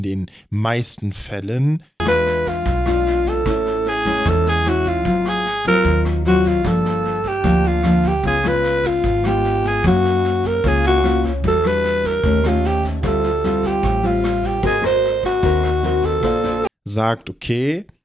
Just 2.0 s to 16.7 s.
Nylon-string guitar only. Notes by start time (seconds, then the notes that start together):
Already playing: E3
2.06 G#3 D4 F4
2.66 B2
2.86 G#3 D4 F4
3.46 A2 C#4 E4
4.06 G#3 C#4 E4
4.26 E3
4.66 G#3 C#4 E4
5.06 G#2 F#3 C4 F4
5.66 F#3 C4 F4
5.85 D#3
6.26 F#3 C4 F4
6.64 G2 F3 A#3 D4
7.43 D3 F3 A#3 D4
7.84 F3 A#3 D4
8.24 C#3 G#3 B3 F4
8.45 G#3 B3 F4
9.05 G#2
9.25 G#3 B3 F4
9.85 F#3 A#3 C#4
10.64 C#3 A#3 C#4 F4
11.03 A#3 C#4 F4
11.44 E3 G3 D4 F#4
11.65 G3 D4 F#4
12.24 D#3 A3 C#4 G4
12.44 A3 C#4 G4
13.03 D3 G3 C4 F4
13.44 G3 C4 F4
13.82 A2
14.03 G3 C4 F4
14.63 G#3 C4 F#4 A#4
14.81 C4 F#4 A#4
15.43 D#3 C4 F#4 A#4
15.83 C4 F#4 A#4
16.22 A#3 D4 A4 C5
16.44 D4 A4 C5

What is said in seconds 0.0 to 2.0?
den meisten Fällen